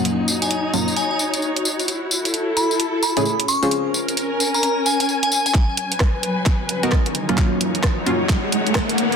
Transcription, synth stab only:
X:1
M:4/4
L:1/16
Q:"Swing 16ths" 1/4=131
K:G#dor
V:1 name="Synth stab"
[F,A,CE]6 [F,A,CE] z8 z | z8 z3 [=A,C=EG] z3 [C^EG^B]- | [CEG^B]6 z8 z2 | z8 z3 [B,DFA] z3 [F,A,CE]- |
[F,A,CE]6 [F,A,CE] z8 z |]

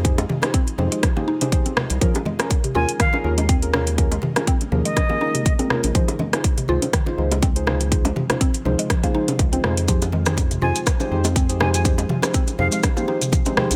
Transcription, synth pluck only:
X:1
M:4/4
L:1/16
Q:"Swing 16ths" 1/4=122
K:Fm
V:1 name="Synth pluck" clef=bass
z A, C, z C z F, A, F, B, E C, z C z2 | F, z A, z2 C, F z E, z2 A, C z3 | z A, C, z C z F, A, F, B, E C, z C z2 | F, z A, z2 C, F z E, z2 A, C z3 |
z A, C, z C z F, A, F, B, E C, z C z2 | F, z A, E, z C, F z4 A, C z3 | z A, C, z C z F, A, F, B, E C, z C z2 |]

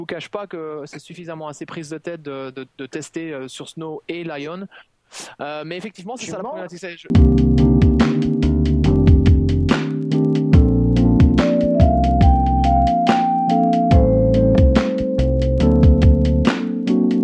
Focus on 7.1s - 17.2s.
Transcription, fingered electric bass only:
X:1
M:4/4
L:1/16
Q:"Swing 16ths" 1/4=71
K:Bb
V:1 name="Fingered electric bass" clef=bass
C,,3 D,, z2 D,,2 F,,,4 z4 | B,,,3 C,, z2 C,,4- C,, z4 z | A,,,3 C,, z2 C,,2 D,,4 z4 |]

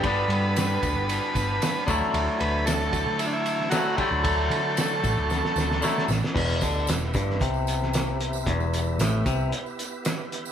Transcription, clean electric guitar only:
X:1
M:4/4
L:1/8
Q:1/4=114
K:Em
V:1 name="Clean electric guitar" clef=bass
[G,,D,G,B,D]6- [G,,D,G,B,D] [D,F,A,E]- | [D,F,A,E]6 [D,F,A,E] [D,F,A,E]- | [D,F,A,E]6 [D,F,A,E] z | E,, D, E,, G,, C,4 |
E,,2 A,, C, z4 |]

